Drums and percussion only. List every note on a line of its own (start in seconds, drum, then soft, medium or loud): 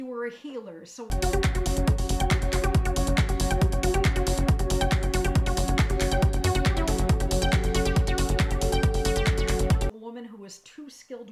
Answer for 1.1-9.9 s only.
1.11 closed hi-hat medium
1.22 open hi-hat loud
1.33 closed hi-hat medium
1.44 kick loud
1.44 clap loud
1.44 closed hi-hat medium
1.55 closed hi-hat medium
1.66 open hi-hat loud
1.77 closed hi-hat medium
1.88 kick loud
1.88 closed hi-hat medium
1.98 open hi-hat medium
2.09 open hi-hat loud
2.20 closed hi-hat medium
2.31 kick loud
2.31 clap loud
2.31 closed hi-hat medium
2.42 closed hi-hat medium
2.53 clap soft
2.53 open hi-hat loud
2.64 closed hi-hat medium
2.75 kick loud
2.75 closed hi-hat medium
2.85 closed hi-hat medium
2.96 open hi-hat loud
3.07 closed hi-hat medium
3.18 kick loud
3.18 clap loud
3.18 closed hi-hat medium
3.29 closed hi-hat medium
3.40 open hi-hat loud
3.51 closed hi-hat soft
3.61 kick loud
3.61 closed hi-hat medium
3.72 closed hi-hat medium
3.83 open hi-hat loud
3.94 closed hi-hat medium
4.05 kick loud
4.05 clap loud
4.05 closed hi-hat medium
4.16 closed hi-hat medium
4.27 open hi-hat loud
4.38 closed hi-hat medium
4.48 kick loud
4.48 closed hi-hat medium
4.59 closed hi-hat medium
4.70 open hi-hat loud
4.81 closed hi-hat medium
4.92 kick loud
4.92 clap loud
4.92 closed hi-hat medium
5.03 closed hi-hat medium
5.14 open hi-hat loud
5.24 closed hi-hat soft
5.35 kick loud
5.35 closed hi-hat medium
5.46 open hi-hat medium
5.57 open hi-hat loud
5.68 closed hi-hat soft
5.79 kick loud
5.79 clap loud
5.79 closed hi-hat medium
5.90 closed hi-hat medium
6.01 clap soft
6.01 open hi-hat loud
6.11 closed hi-hat medium
6.22 kick loud
6.22 closed hi-hat medium
6.33 closed hi-hat medium
6.44 open hi-hat loud
6.55 closed hi-hat soft
6.66 kick loud
6.66 clap loud
6.66 closed hi-hat medium
6.77 closed hi-hat soft
6.88 open hi-hat loud
6.98 closed hi-hat soft
7.09 kick loud
7.09 closed hi-hat medium
7.20 closed hi-hat medium
7.31 open hi-hat loud
7.42 closed hi-hat soft
7.53 kick loud
7.53 clap loud
7.53 closed hi-hat medium
7.64 closed hi-hat medium
7.75 open hi-hat loud
7.85 closed hi-hat soft
7.96 kick loud
7.96 closed hi-hat medium
8.07 closed hi-hat medium
8.18 open hi-hat loud
8.29 closed hi-hat soft
8.40 kick loud
8.40 clap loud
8.40 closed hi-hat medium
8.51 closed hi-hat medium
8.61 open hi-hat loud
8.72 closed hi-hat medium
8.83 kick loud
8.83 closed hi-hat medium
8.94 open hi-hat medium
9.05 open hi-hat loud
9.16 closed hi-hat medium
9.27 kick loud
9.27 clap loud
9.27 closed hi-hat medium
9.38 closed hi-hat medium
9.48 clap soft
9.48 open hi-hat loud
9.59 closed hi-hat medium
9.70 kick loud
9.70 closed hi-hat medium
9.81 closed hi-hat medium